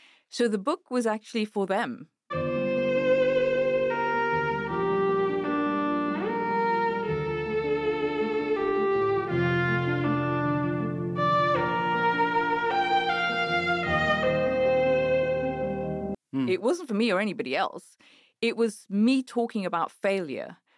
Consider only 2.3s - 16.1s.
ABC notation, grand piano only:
X:1
M:3/4
L:1/16
Q:1/4=78
K:Gm
V:1 name="Grand piano"
G,,, G, B, D G B G B G B, D,, G, | B,,, G, B, D B, G, B,, G, B, G, B,, G, | D,, F, A, D F D A, D F A, A,, F, | [F,,,F,,] F, A, D A, F, D, F, A, F, D, F, |
[K:Cdor] B,,, F, B, D F B F B F B, F,, F, | [E,,,E,,] G, E, C G C c G C G, E, G, |]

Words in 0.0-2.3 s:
So the book was actually for them.